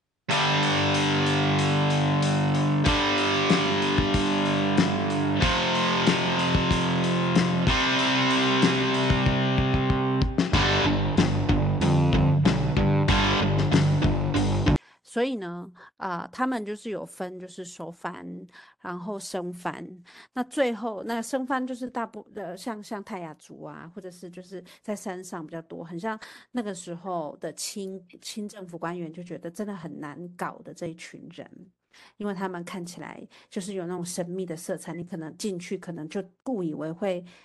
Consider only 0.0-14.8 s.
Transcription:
0.30 G2 D3 G3, open hi-hat
0.63 open hi-hat
0.94 open hi-hat
1.26 open hi-hat
1.59 open hi-hat
1.90 open hi-hat
2.22 open hi-hat
2.55 open hi-hat
2.84 G2 D3 G3, kick, open hi-hat
3.18 open hi-hat
3.50 snare, open hi-hat
3.82 open hi-hat
3.98 kick
4.14 kick, open hi-hat
4.45 open hi-hat
4.78 snare, open hi-hat
5.10 open hi-hat
5.40 F2 C3 F3, kick, open hi-hat
5.75 open hi-hat
6.07 snare, open hi-hat
6.39 open hi-hat
6.55 kick
6.71 kick, open hi-hat
7.04 open hi-hat
7.36 snare, open hi-hat
7.67 C3 G3 C4, kick, open hi-hat
7.99 open hi-hat
8.31 open hi-hat
8.62 snare, open hi-hat
8.94 open hi-hat
9.10 kick
9.26 kick
9.58 kick
9.74 kick
9.90 kick
10.22 kick
10.38 snare
10.53 G1 G2 D3 G3, kick, crash
10.84 G1 G2 D3
11.17 G1 G2 D3, snare, open hi-hat
11.49 G1 G2 D3, kick
11.80 F2 G2 D3, open hi-hat
12.13 G2 D3, kick
12.45 B1 G2 D3, snare, open hi-hat
12.77 G2 D3, kick
13.08 G1 G2 D3 G3, kick, open hi-hat
13.41 G1 G2 D3
13.58 snare
13.72 G1 G2 D3, snare, open hi-hat
14.02 G1 G2 D3, kick
14.34 G1 G2 D3, open hi-hat
14.66 D2 G2 D3, kick

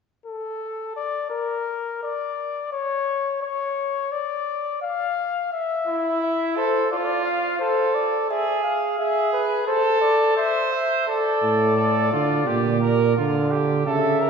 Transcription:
0.26 A4
0.97 D5
1.30 A#4
2.04 D5
2.73 C#5
3.42 C#5
4.12 D5
4.82 F5
5.53 E5
5.87 E4
6.22 E5
6.57 A4 C5
6.91 F4 D5
6.98 C5
7.05 D5
7.26 F5
7.59 A4 C5
7.95 D5
8.30 G#4 E5
8.63 F5
8.98 G#4 E5
9.33 B4
9.67 A4 C5
10.01 D5
10.37 C5 E5
10.73 E5
11.08 A4 D5
11.44 A2
11.76 A4
12.12 D3 F4
12.47 A#2 G4
12.81 A#4
13.16 D3 F4
13.51 G4
13.86 C#3 A4 E5
14.20 A#4

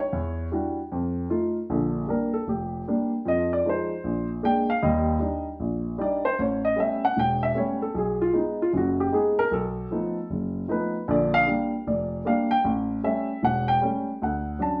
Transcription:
0.00 C#5
0.13 E2
0.52 G3 D4 E4 F#4
0.92 F2
1.30 A3 D#4 F4
1.70 A#1 D3
2.07 G3 A#3 D4 A#4
2.34 A4
2.47 F1 G4
2.88 G3 A#3 D4
3.25 F2 F3 D#5
3.53 D5
3.65 F3 G#3 D#4
3.69 C5
4.04 A#1
4.43 G#3 A#3 D4 G5
4.70 F5
4.82 D#2 G3 D#5
5.20 G3 D4 D#4
5.60 A#1
5.98 G3 D4 D#4 D5
6.25 C5
6.39 A1 C#5
6.65 D#5
6.76 G3 A3 B3 C#4 E5
7.05 F#5
7.17 E1 G5
7.43 E5
7.55 G3 A3 B3 C#4 C#5
7.82 A4
7.94 B1 G#4
8.22 F4
8.33 G#3 B3 D#4
8.38 D#4
8.62 F4
8.73 F#1 F#2 F4
8.77 F#4
9.00 G4
9.12 G#3 B3 D#4 G#4
9.39 A#4
9.51 B1 A4
9.91 F3 A3 B3 D#4
10.30 F#1
10.68 F3 A3 B3 D#4 B4
11.08 A#1 D3 D5
11.34 F5
11.47 G3 A#3 D4
11.87 F1 D5
12.25 G3 A#3 D4 F5
12.51 G5
12.64 A1
13.04 G3 A3 C#4 E5
13.43 E1 F#5
13.68 G5
13.82 G3 A3 C#4
14.22 D2 F#5
14.59 F#3 C#4 D4 A5

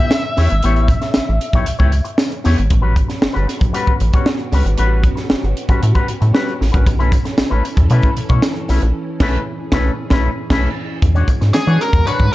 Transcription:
Already playing: E5
0.00 B3 E4 G4 E5
0.11 muted clean electric guitar stroke, snare, tambourine
0.36 E2 B3 E4 G4 C#5, snare, open hi-hat, tambourine
0.50 G#1, muted clean electric guitar stroke, closed hi-hat
0.63 A1 B3 E4 G4 C#5, closed hi-hat, tambourine
0.76 closed hi-hat
0.88 kick, closed hi-hat, tambourine
1.01 muted clean electric guitar stroke, snare, closed hi-hat
1.14 A1, muted clean electric guitar stroke, snare, tambourine
1.28 A1, muted clean electric guitar stroke
1.41 closed hi-hat
1.53 B1 B3 E4 G4 C#5, kick, closed hi-hat
1.66 C#2, muted clean electric guitar stroke, closed hi-hat, tambourine
1.79 C#2 B3 E4 G4 C#5, kick, closed hi-hat
1.92 muted clean electric guitar stroke, closed hi-hat, tambourine
2.05 muted clean electric guitar stroke, closed hi-hat
2.18 muted clean electric guitar stroke, snare, tambourine
2.31 muted clean electric guitar stroke, closed hi-hat
2.44 E2 B3 E4 G4 C#5, snare, open hi-hat, tambourine
2.58 G#1, muted clean electric guitar stroke, closed hi-hat
2.70 A1 B3 C#4 F#4 G4, muted clean electric guitar stroke, kick, closed hi-hat
2.82 G3 C#4 F#4 B4
2.95 muted clean electric guitar stroke, kick, closed hi-hat
3.08 muted clean electric guitar stroke, snare, closed hi-hat
3.21 G1, muted clean electric guitar stroke, snare
3.33 G1 G3 C#4 F#4 B4, closed hi-hat
3.47 muted clean electric guitar stroke, snare, closed hi-hat
3.59 B1, muted clean electric guitar stroke, kick, closed hi-hat
3.73 G3 C#4 F#4 B4, closed hi-hat
3.87 A1, kick
4.00 A1, muted clean electric guitar stroke, closed hi-hat
4.13 G3 C#4 F#4 C#5, kick, closed hi-hat
4.26 muted clean electric guitar stroke, snare
4.39 closed hi-hat
4.52 C#2 G3 C#4 F#4 B4, snare, open hi-hat
4.65 G#1, muted clean electric guitar stroke, closed hi-hat
4.77 A1 G3 C#4 F#4 B4, closed hi-hat
5.04 kick, closed hi-hat
5.16 muted clean electric guitar stroke, snare, closed hi-hat
5.29 G1, muted clean electric guitar stroke, snare
5.42 G1, muted clean electric guitar stroke, closed hi-hat
5.57 closed hi-hat
5.69 B1 G3 C#4 F#4 B4, kick, closed hi-hat
5.82 A2, muted clean electric guitar stroke, closed hi-hat
5.95 G3 C#4 F#4 B4, kick, closed hi-hat
6.08 A2, muted clean electric guitar stroke, closed hi-hat
6.21 A2, muted clean electric guitar stroke, closed hi-hat
6.33 G3 C#4 F#4 B4, snare
6.49 closed hi-hat
6.60 A1, muted clean electric guitar stroke, snare, open hi-hat
6.72 A#1 G3 C#4 F#4 B4, kick, closed hi-hat
6.86 B1 E3 A4, muted clean electric guitar stroke, kick, closed hi-hat, tambourine
6.99 A3 C#4 E4 B4, closed hi-hat
7.12 muted clean electric guitar stroke, kick, closed hi-hat, tambourine
7.25 muted clean electric guitar stroke, snare, closed hi-hat
7.37 A1, muted clean electric guitar stroke, snare, tambourine
7.50 A1 A3 C#4 E4 B4
7.64 muted clean electric guitar stroke, closed hi-hat, tambourine
7.77 E2, muted clean electric guitar stroke, kick, closed hi-hat
7.90 B2 A3 C#4 E4 B4, closed hi-hat, tambourine
8.02 kick, closed hi-hat
8.16 B2, muted clean electric guitar stroke, closed hi-hat, tambourine
8.29 B2 A3 C#4 E4 C#5, kick, closed hi-hat
8.42 muted clean electric guitar stroke, snare, tambourine
8.56 closed hi-hat
8.68 B1 A3 C#4 E4 B4, snare, open hi-hat, tambourine
8.82 A#1, muted clean electric guitar stroke, closed hi-hat
8.96 G#4
9.20 B1 A3 C#4 E4 B4, kick, snare, crash
9.72 B1 A3 C#4 E4 B4, kick, snare
10.10 B1 A3 C#4 E4 B4, kick, snare
10.50 B1 A3 C#4 E4 B4, kick, snare, crash
11.02 E2 D3 G#3 C#4 F#4, muted clean electric guitar stroke, kick, closed hi-hat, tambourine
11.15 G#3 D4 F#4 C#5, closed hi-hat
11.28 muted clean electric guitar stroke, kick, closed hi-hat, tambourine
11.41 G#2, muted clean electric guitar stroke, snare, closed hi-hat
11.53 E3 G#4, muted clean electric guitar stroke, snare, tambourine
11.67 E3 G#3 D4 F#4 C#5, closed hi-hat
11.79 A#4, muted clean electric guitar stroke, snare, closed hi-hat, tambourine
11.93 E2, muted clean electric guitar stroke, kick, closed hi-hat
12.06 G#2 G#3 D4 F#4 B4 C#5, closed hi-hat, tambourine
12.19 G#2, kick, closed hi-hat

